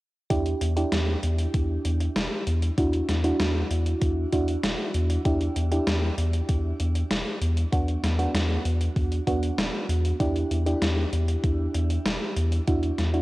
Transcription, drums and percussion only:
0.30 kick, closed hi-hat
0.46 closed hi-hat
0.61 closed hi-hat
0.77 closed hi-hat
0.92 snare, closed hi-hat
1.23 closed hi-hat
1.39 closed hi-hat
1.54 kick, closed hi-hat
1.85 closed hi-hat
2.00 closed hi-hat
2.16 snare, closed hi-hat
2.47 closed hi-hat
2.62 closed hi-hat
2.78 kick, closed hi-hat
2.93 closed hi-hat
3.09 snare, closed hi-hat
3.24 closed hi-hat
3.40 snare, closed hi-hat
3.71 closed hi-hat
3.86 closed hi-hat
4.01 kick, closed hi-hat
4.32 kick, closed hi-hat
4.48 closed hi-hat
4.63 snare, closed hi-hat
4.94 closed hi-hat
5.10 closed hi-hat
5.25 kick, closed hi-hat
5.41 closed hi-hat
5.56 closed hi-hat
5.72 closed hi-hat
5.87 snare, closed hi-hat
6.18 closed hi-hat
6.33 closed hi-hat
6.49 kick, closed hi-hat
6.80 closed hi-hat
6.95 closed hi-hat
7.11 snare, closed hi-hat
7.42 closed hi-hat
7.57 closed hi-hat
7.73 kick, closed hi-hat
7.88 closed hi-hat
8.04 snare, closed hi-hat
8.19 closed hi-hat
8.35 snare, closed hi-hat
8.65 closed hi-hat
8.81 closed hi-hat
8.96 kick, closed hi-hat
9.12 closed hi-hat
9.27 kick, closed hi-hat
9.43 closed hi-hat
9.58 snare, closed hi-hat
9.89 closed hi-hat
10.05 closed hi-hat
10.20 kick, closed hi-hat
10.36 closed hi-hat
10.51 closed hi-hat
10.67 closed hi-hat
10.82 snare, closed hi-hat
11.13 closed hi-hat
11.28 closed hi-hat
11.44 kick, closed hi-hat
11.75 closed hi-hat
11.90 closed hi-hat
12.06 snare, closed hi-hat
12.37 closed hi-hat
12.52 closed hi-hat
12.67 kick, closed hi-hat
12.83 closed hi-hat
12.98 snare, closed hi-hat
13.14 closed hi-hat

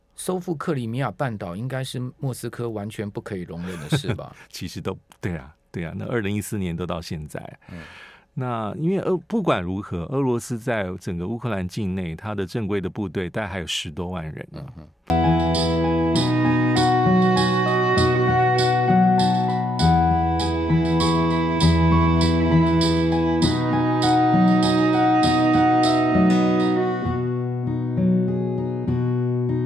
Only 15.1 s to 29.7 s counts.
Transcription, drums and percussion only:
15.39 tambourine
15.55 tambourine
15.70 tambourine
16.16 tambourine
16.76 tambourine
17.22 tambourine
17.37 tambourine
17.53 tambourine
17.68 tambourine
17.98 tambourine
18.58 tambourine
19.19 tambourine
19.34 tambourine
19.50 tambourine
19.79 tambourine
20.39 tambourine
20.85 tambourine
21.00 tambourine
21.30 tambourine
21.60 tambourine
22.21 tambourine
22.66 tambourine
22.81 tambourine
22.97 tambourine
23.12 tambourine
23.42 tambourine
24.02 tambourine
24.48 tambourine
24.63 tambourine
24.78 tambourine
24.93 tambourine
25.23 tambourine
25.38 tambourine
25.53 tambourine
25.83 tambourine
26.60 tambourine

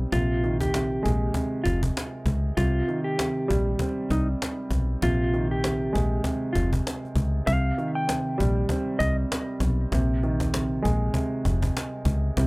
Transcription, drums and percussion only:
0.12 cajon bass
0.44 cajon slap
0.60 cajon bass
0.74 cajon slap
1.06 cajon bass
1.34 cajon bass
1.66 cajon bass
1.83 cajon bass
1.97 cajon slap
2.26 cajon bass
2.57 cajon bass
2.89 cajon slap
3.19 cajon slap
3.51 cajon bass
3.79 cajon bass
4.11 cajon bass
4.42 cajon slap
4.71 cajon bass
5.02 cajon bass
5.34 cajon slap
5.64 cajon slap
5.95 cajon bass
6.24 cajon bass
6.55 cajon bass
6.73 cajon bass
6.87 cajon slap
7.05 cajon slap
7.16 cajon bass
7.47 cajon bass
7.78 cajon slap
8.09 cajon slap
8.40 cajon bass
8.69 cajon bass
9.00 cajon bass
9.32 cajon slap
9.60 cajon bass
9.92 cajon bass
10.23 cajon slap
10.40 cajon bass
10.54 cajon slap
10.85 cajon bass
11.14 cajon bass
11.45 cajon bass
11.62 cajon bass
11.77 cajon slap
12.05 cajon bass
12.37 cajon bass

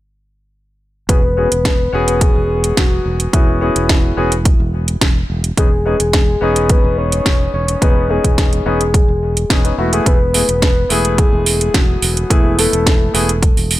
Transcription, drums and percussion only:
1.09 kick, closed hi-hat
1.52 closed hi-hat
1.65 kick, snare, closed hi-hat
2.08 closed hi-hat
2.21 kick, closed hi-hat
2.64 closed hi-hat
2.77 kick, snare, closed hi-hat
3.20 closed hi-hat
3.33 kick, closed hi-hat
3.76 closed hi-hat
3.89 kick, snare, closed hi-hat
4.32 closed hi-hat
4.45 kick, closed hi-hat
4.88 closed hi-hat
5.01 kick, snare, closed hi-hat
5.44 closed hi-hat
5.57 kick, closed hi-hat
6.00 closed hi-hat
6.13 kick, snare, closed hi-hat
6.56 closed hi-hat
6.69 kick, closed hi-hat
7.12 closed hi-hat
7.26 kick, snare, closed hi-hat
7.68 closed hi-hat
7.82 kick, closed hi-hat
8.24 kick, closed hi-hat
8.38 kick, snare, closed hi-hat
8.53 closed hi-hat
8.81 closed hi-hat
8.94 kick, closed hi-hat
9.37 closed hi-hat
9.50 kick, snare, closed hi-hat
9.65 closed hi-hat
9.93 closed hi-hat
10.06 kick, closed hi-hat
10.34 open hi-hat
10.49 closed hi-hat
10.62 kick, snare, closed hi-hat
10.90 open hi-hat
11.05 closed hi-hat
11.18 kick, closed hi-hat
11.46 open hi-hat
11.61 closed hi-hat
11.74 kick, snare, closed hi-hat
12.02 open hi-hat
12.17 closed hi-hat
12.30 kick, closed hi-hat
12.59 open hi-hat
12.73 closed hi-hat
12.86 kick, snare, closed hi-hat
13.15 open hi-hat
13.29 closed hi-hat
13.43 kick, closed hi-hat
13.57 open hi-hat
13.71 open hi-hat

